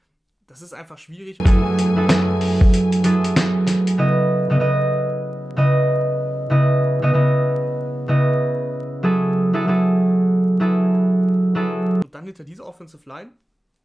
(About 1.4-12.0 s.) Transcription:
Already playing: string section F#2 E3 A3 G#5
1.44 harp F#3 E4 G#4 A4, kick, closed hi-hat
1.79 closed hi-hat
1.96 harp F#3 E4 G#4 A4
2.08 harp F#3 E4 G#4 A4, snare, closed hi-hat
2.41 open hi-hat
2.61 kick
2.74 closed hi-hat
2.92 closed hi-hat
3.04 harp F#3 E4 G#4 A4, closed hi-hat
3.24 closed hi-hat
3.36 snare, closed hi-hat
3.67 snare, closed hi-hat
3.87 closed hi-hat
3.98 harp C#3 B3 E4 D#5
4.50 harp C#3 B3 E4 D#5
4.59 harp C#3 B3 E4 D#5
5.56 harp C#3 B3 E4 D#5
6.50 harp C#3 B3 E4 D#5
7.02 harp C#3 B3 E4 D#5
7.14 harp C#3 B3 E4 D#5
8.08 harp C#3 B3 E4 D#5
9.03 harp F#3 E4 G#4 A4
9.53 harp F#3 E4 G#4 A4
9.68 harp F#3 E4 G#4 A4
10.60 harp F#3 E4 G#4 A4
11.55 harp F#3 E4 G#4 A4

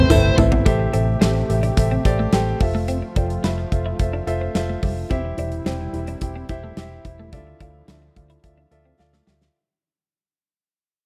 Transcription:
Already playing: grand piano A2 E4 A4 B4 C5 E5, analog synth pad C3 A3 C4, lead electric guitar C5
0.10 fingered electric bass G1, grand piano E4 A4 B4 C5 E5, muted clean electric guitar stroke, mid tom, tambourine
0.38 fingered electric bass G#1, clean electric guitar A3, grand piano E4 A4 B4 C5 E5, floor tom, tambourine
0.52 clean electric guitar B3, floor tom
0.65 fingered electric bass A1, grand piano A2 G4 A4 C5 E5, analog synth pad C3 A3 G4, clean electric guitar A3, kick, closed hi-hat
0.79 muted clean electric guitar stroke
0.93 fingered electric bass A1, clean electric guitar C4, grand piano G4 A4 C5 E5, closed hi-hat
1.21 fingered electric bass A1, clean electric guitar C4, grand piano G4 A4 C5 E5, snare, closed hi-hat
1.35 muted clean electric guitar stroke
1.49 fingered electric bass A1, grand piano G4 A4 C5 E5, closed hi-hat
1.63 clean electric guitar D4, closed hi-hat
1.77 fingered electric bass A1, grand piano G4 A4 C5 E5, kick, closed hi-hat
1.91 clean electric guitar C4
2.05 fingered electric bass A1, grand piano G4 A4 C5 D5, muted clean electric guitar stroke, kick, closed hi-hat
2.19 clean electric guitar A3
2.32 fingered electric bass A1, clean electric guitar G3, grand piano G4 A4 C5 G5, snare, closed hi-hat
2.60 fingered electric bass F1, analog synth pad F3 F4, grand piano F4 A4 C5 E5, muted clean electric guitar stroke, kick, open hi-hat
2.75 clean electric guitar A3
2.88 clean electric guitar C4, closed hi-hat
3.02 muted clean electric guitar stroke
3.16 fingered electric bass F1, clean electric guitar D4, grand piano F4 A4 C5 G5, kick, closed hi-hat
3.30 closed hi-hat
3.44 fingered electric bass F1, clean electric guitar E4, grand piano F4 A4 C5 E5, snare, closed hi-hat
3.58 muted clean electric guitar stroke
3.72 fingered electric bass F1, grand piano F4 A4 C5 E5, kick, closed hi-hat
3.86 clean electric guitar E4
3.99 fingered electric bass F1, grand piano F4 A4 C5 E5, kick, closed hi-hat
4.13 clean electric guitar D4
4.27 fingered electric bass F1, grand piano F4 A4 C5 E5, muted clean electric guitar stroke, closed hi-hat
4.41 clean electric guitar C4
4.55 fingered electric bass F1, grand piano F4 A4 C5 E5, muted clean electric guitar stroke, snare, closed hi-hat
4.69 clean electric guitar A3
4.82 fingered electric bass F1, clean electric guitar G3, grand piano F4 A4 C5 E5, kick, open hi-hat
5.10 fingered electric bass E1, analog synth pad C3 G3 E4, grand piano E3 E4 G4 C5 E5, clean electric guitar C4, kick, closed hi-hat
5.25 muted clean electric guitar stroke
5.37 fingered electric bass E1, clean electric guitar D4, grand piano E4 G4 C5 E5, closed hi-hat
5.52 closed hi-hat
5.65 fingered electric bass E1, clean electric guitar C4, grand piano E4 G4 C5 G5, snare, closed hi-hat
5.81 muted clean electric guitar stroke
5.93 fingered electric bass E1, grand piano E4 G4 C5 E5, closed hi-hat
6.07 clean electric guitar D4, closed hi-hat
6.21 fingered electric bass E1, grand piano E4 G4 C5 G5, kick, closed hi-hat
6.36 clean electric guitar C4
6.49 fingered electric bass E1, grand piano E4 G4 C5 E5, muted clean electric guitar stroke, kick, closed hi-hat
6.64 clean electric guitar A3
6.77 fingered electric bass E1, clean electric guitar G3, grand piano E4 G4 C5 E5, snare, closed hi-hat
7.05 fingered electric bass E1, grand piano E4 G4 C5 E5, muted clean electric guitar stroke, kick, closed hi-hat
7.19 clean electric guitar A3
7.32 fingered electric bass D2, analog synth pad D3 F3, grand piano D3 F4 A4 D5 E5, clean electric guitar D4, kick, closed hi-hat
7.47 muted clean electric guitar stroke
7.60 fingered electric bass D2, clean electric guitar D4, grand piano F4 A4 D5 F5, kick, closed hi-hat
7.88 fingered electric bass D2, clean electric guitar E4, grand piano F4 A4 D5 E5, snare, closed hi-hat
8.02 muted clean electric guitar stroke
8.16 fingered electric bass D2, grand piano F4 A4 D5 F5, kick, closed hi-hat
8.30 clean electric guitar E4, closed hi-hat
8.43 fingered electric bass D2, grand piano F4 A4 D5 E5, kick, closed hi-hat
8.58 clean electric guitar D4
8.71 fingered electric bass D2, grand piano F4 A4 D5 E5, muted clean electric guitar stroke, closed hi-hat
8.85 clean electric guitar C4
8.99 fingered electric bass D2, grand piano F4 A4 D5 F5, muted clean electric guitar stroke, snare
9.13 clean electric guitar A3, snare
9.27 fingered electric bass D2, clean electric guitar G3, grand piano F4 A4 D5 E5, snare
9.41 snare

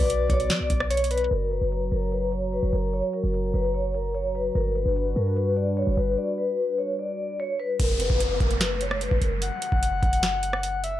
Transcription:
Already playing: analog synth pad B3 F#4 B4 D5, vibraphone B4, soft synth lead D5
0.00 808-style bass B1
0.10 closed hi-hat
0.30 808-style bass B1, vibraphone C#5, kick, closed hi-hat
0.40 closed hi-hat
0.50 808-style bass F#3, vibraphone D5, snare, closed hi-hat
0.60 808-style bass B1
0.70 808-style bass B1, kick, closed hi-hat
0.80 cross-stick
0.90 soft synth lead C#5, vibraphone C#5, closed hi-hat
0.97 closed hi-hat
1.04 closed hi-hat
1.11 soft synth lead B4, vibraphone B4, closed hi-hat
1.18 closed hi-hat
1.24 closed hi-hat
1.31 808-style bass F#1, analog synth pad F#3 F#4 C#5 A#5, vibraphone A#4, closed hi-hat
1.51 vibraphone B4, closed hi-hat
1.61 808-style bass F#1
1.72 closed hi-hat
1.92 808-style bass F#1, vibraphone A#4, closed hi-hat
2.02 closed hi-hat
2.12 vibraphone B4, closed hi-hat
2.32 vibraphone C#5, closed hi-hat
2.53 vibraphone B4, closed hi-hat
2.63 808-style bass F#1
2.73 808-style bass F#1, vibraphone A#4, closed hi-hat
2.93 vibraphone C#5, closed hi-hat
3.13 vibraphone A#4, closed hi-hat
3.24 808-style bass F#1
3.34 closed hi-hat
3.54 808-style bass F#1, vibraphone B4, closed hi-hat
3.64 closed hi-hat
3.74 vibraphone C#5, closed hi-hat
3.94 vibraphone A#4, closed hi-hat
4.14 vibraphone C#5, closed hi-hat
4.35 vibraphone B4, closed hi-hat
4.55 808-style bass G1, analog synth pad G3 D4 F#4 B4, vibraphone A#4, closed hi-hat
4.75 vibraphone B4, closed hi-hat
4.86 808-style bass G1
4.96 closed hi-hat
5.16 808-style bass G2, vibraphone A#4, closed hi-hat
5.26 closed hi-hat
5.36 vibraphone B4, closed hi-hat
5.56 vibraphone D5, closed hi-hat
5.77 vibraphone C#5, closed hi-hat
5.87 808-style bass G1
5.97 808-style bass G1, vibraphone B4, closed hi-hat
6.18 vibraphone D5
6.38 vibraphone B4
6.78 vibraphone C#5
6.99 vibraphone D5
7.40 vibraphone C#5
7.60 vibraphone B4
7.80 808-style bass F#1, vibraphone A#4, kick, closed hi-hat, crash, downlifter
8.00 vibraphone B4, closed hi-hat
8.10 808-style bass F#1, kick
8.20 closed hi-hat
8.40 808-style bass F#1, vibraphone A#4, kick, closed hi-hat
8.51 closed hi-hat
8.61 vibraphone B4, snare, closed hi-hat
8.81 vibraphone C#5, closed hi-hat
8.91 cross-stick
9.01 vibraphone B4, closed hi-hat
9.11 808-style bass F#1, kick
9.21 808-style bass F#1, vibraphone A#4, closed hi-hat
9.42 soft synth lead F#5, closed hi-hat
9.62 closed hi-hat
9.72 808-style bass F#1, kick
9.83 closed hi-hat
10.03 808-style bass F#1, kick, closed hi-hat
10.13 closed hi-hat
10.23 snare, closed hi-hat
10.43 closed hi-hat
10.53 cross-stick
10.63 closed hi-hat
10.84 soft synth lead E5, closed hi-hat

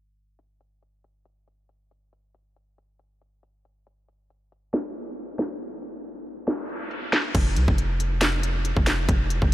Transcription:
0.39 closed hi-hat
0.61 closed hi-hat
0.83 closed hi-hat
1.04 closed hi-hat
1.26 closed hi-hat
1.48 closed hi-hat
1.69 closed hi-hat
1.91 closed hi-hat
2.13 closed hi-hat
2.35 closed hi-hat
2.56 closed hi-hat
2.78 closed hi-hat
2.99 closed hi-hat
3.22 closed hi-hat
3.43 closed hi-hat
3.65 closed hi-hat
3.87 closed hi-hat
4.09 closed hi-hat
4.30 closed hi-hat
4.52 closed hi-hat
4.73 finger snap, snare, closed hi-hat
4.96 closed hi-hat
5.17 closed hi-hat
5.39 finger snap, snare
5.61 closed hi-hat
5.82 closed hi-hat
6.04 closed hi-hat
6.26 closed hi-hat
6.47 finger snap, snare, closed hi-hat
6.69 closed hi-hat
6.91 closed hi-hat
7.13 finger snap, snare, closed hi-hat
7.35 808-style bass F1, kick, closed hi-hat, crash
7.56 808-style bass C2, closed hi-hat
7.68 808-style bass F1, kick
7.78 closed hi-hat
8.00 closed hi-hat
8.21 finger snap, snare, closed hi-hat
8.43 closed hi-hat
8.65 closed hi-hat
8.77 808-style bass F1, kick
8.86 finger snap, snare, closed hi-hat
9.09 808-style bass F1, kick, closed hi-hat
9.30 closed hi-hat
9.42 808-style bass F1, kick

